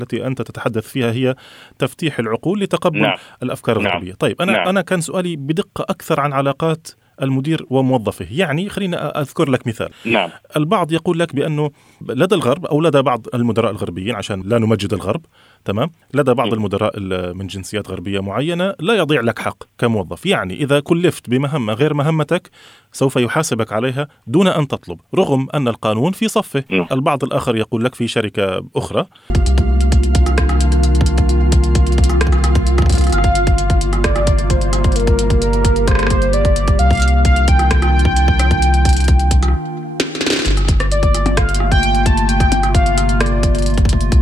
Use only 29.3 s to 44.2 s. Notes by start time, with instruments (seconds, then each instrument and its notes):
Already playing: analog synth bass G1, ambient pad C3 A3 A#3 G4, synth texture F4 F5
29.35 kick, closed hi-hat
29.46 analog synth bass C2, ambient pad D#3 A#3 D4 F4, closed hi-hat
29.58 kick, closed hi-hat
29.81 closed hi-hat
29.92 kick, closed hi-hat
30.03 closed hi-hat
30.15 kick, closed hi-hat
30.26 cross-stick, closed hi-hat
30.38 kick, cross-stick, closed hi-hat
30.49 cross-stick, closed hi-hat
30.61 closed hi-hat
30.72 closed hi-hat
30.83 closed hi-hat
30.95 closed hi-hat
31.01 kick
31.06 closed hi-hat
31.18 kick, closed hi-hat
31.29 ambient pad C4, closed hi-hat
31.52 kick, closed hi-hat
31.64 closed hi-hat
31.75 kick, closed hi-hat
31.87 closed hi-hat
31.92 closed hi-hat
31.98 kick, closed hi-hat
32.04 closed hi-hat
32.10 cross-stick, closed hi-hat
32.21 cross-stick, closed hi-hat
32.27 kick
32.32 cross-stick, closed hi-hat
32.44 cross-stick, closed hi-hat
32.55 kick, closed hi-hat
32.67 closed hi-hat
32.78 kick, cross-stick, closed hi-hat
32.82 kick
32.86 kick, closed hi-hat
32.90 kick, closed hi-hat
32.94 kick, closed hi-hat
32.97 kick, cross-stick, closed hi-hat
33.01 closed hi-hat
33.04 cross-stick, closed hi-hat
33.07 closed hi-hat
33.10 ambient pad G3, cross-stick, closed hi-hat
33.12 analog synth bass G1, ambient pad C3 A#3, soft synth lead F5, closed hi-hat
33.18 cross-stick
33.24 kick, closed hi-hat
33.35 closed hi-hat
33.47 kick, closed hi-hat
33.58 closed hi-hat
33.70 kick, closed hi-hat
33.81 closed hi-hat
33.93 cross-stick, closed hi-hat
34.04 soft synth lead D5, kick, cross-stick, closed hi-hat
34.16 cross-stick, closed hi-hat
34.27 kick, closed hi-hat
34.39 closed hi-hat
34.50 soft synth lead C5, kick, closed hi-hat
34.61 closed hi-hat
34.73 cross-stick, closed hi-hat
34.84 kick, closed hi-hat
34.92 soft synth lead A#4, closed hi-hat
34.96 ambient pad G4, closed hi-hat
35.00 closed hi-hat
35.07 kick, closed hi-hat
35.19 closed hi-hat
35.30 kick, closed hi-hat
35.42 soft synth lead A#4, closed hi-hat
35.53 closed hi-hat
35.65 kick, closed hi-hat
35.76 closed hi-hat
35.88 soft synth lead C5, kick, cross-stick, closed hi-hat
35.91 cross-stick
35.95 cross-stick
35.99 cross-stick, closed hi-hat
36.03 cross-stick
36.07 soft synth lead C5, kick, cross-stick, closed hi-hat
36.22 closed hi-hat
36.33 soft synth lead D5, closed hi-hat
36.45 kick, closed hi-hat
36.56 closed hi-hat
36.68 kick, closed hi-hat
36.79 analog synth bass C2, ambient pad D#3 D4 F4, soft synth lead F5, closed hi-hat
36.90 kick, closed hi-hat
36.93 closed hi-hat
36.95 closed hi-hat
36.97 closed hi-hat
37.00 closed hi-hat
37.02 closed hi-hat
37.08 closed hi-hat
37.25 soft synth lead F5, kick, closed hi-hat
37.36 closed hi-hat
37.48 soft synth lead G5, kick, closed hi-hat
37.59 cross-stick, closed hi-hat
37.71 kick, cross-stick, closed hi-hat
37.82 cross-stick, closed hi-hat
37.99 closed hi-hat
38.05 kick
38.16 closed hi-hat
38.28 kick
38.39 cross-stick, closed hi-hat
38.51 kick, closed hi-hat
38.62 closed hi-hat
38.74 closed hi-hat
38.85 kick, closed hi-hat
38.89 closed hi-hat
38.93 closed hi-hat
38.97 closed hi-hat
39.00 closed hi-hat
39.04 closed hi-hat
39.08 kick, closed hi-hat
39.20 closed hi-hat
39.31 kick, closed hi-hat
39.43 cross-stick, closed hi-hat
39.48 cross-stick
40.00 snare
40.15 snare
40.21 snare
40.26 snare
40.30 snare
40.32 snare
40.36 snare
40.39 snare
40.42 snare
40.45 analog synth bass G1, ambient pad C3 A3 A#3 F4, snare, closed hi-hat
40.48 snare
40.51 snare
40.57 cross-stick, closed hi-hat
40.65 kick, cross-stick, closed hi-hat
40.72 cross-stick
40.80 cross-stick, closed hi-hat
40.91 soft synth lead D5, closed hi-hat
41.03 kick, closed hi-hat
41.15 cross-stick, closed hi-hat
41.26 closed hi-hat, percussion blips
41.37 soft synth lead F5, kick, cross-stick, closed hi-hat
41.49 closed hi-hat
41.55 closed hi-hat
41.60 cross-stick
41.71 soft synth lead G5, kick, closed hi-hat
41.83 closed hi-hat
41.95 closed hi-hat
42.06 soft synth lead A5, kick, closed hi-hat
42.17 closed hi-hat
42.29 soft synth lead G5, closed hi-hat
42.40 kick, cross-stick, closed hi-hat
42.52 closed hi-hat, percussion blips
42.63 cross-stick, closed hi-hat
42.74 soft synth lead F5, kick, closed hi-hat
42.86 closed hi-hat
42.98 cross-stick, closed hi-hat
43.09 closed hi-hat
43.20 soft synth lead D5, cross-stick, closed hi-hat
43.26 closed hi-hat
43.43 kick, closed hi-hat
43.55 closed hi-hat
43.59 closed hi-hat
43.62 closed hi-hat
43.66 closed hi-hat
43.70 closed hi-hat
43.74 kick, closed hi-hat
43.78 closed hi-hat
43.85 kick, closed hi-hat
43.93 kick
44.01 closed hi-hat
44.12 analog synth bass C2, ambient pad D#3 A#3 D4, kick, closed hi-hat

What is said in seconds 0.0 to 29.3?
التي أنت تتحدث فيها هي تفتيح العقول لتقبل نعم. الأفكار نعم. الغربية طيب أنا نعم. أنا كان سؤالي بدقة أكثر عن علاقات المدير وموظفه يعني خليني أذكر لك مثال نعم البعض يقول لك بأنه لدى الغرب أو لدى بعض المدراء الغربيين عشان لا نمجد الغرب تمام؟ لدى بعض. المدراء ال- من جنسيات غربية معينة لا يضيع لك حق كموظف. يعني إذا كلفت بمهمة غير مهمتك سوف يحاسبك عليها دون أن تطلب رغم أن القانون في صفه. البعض الآخر يقول لك في شركة أخرى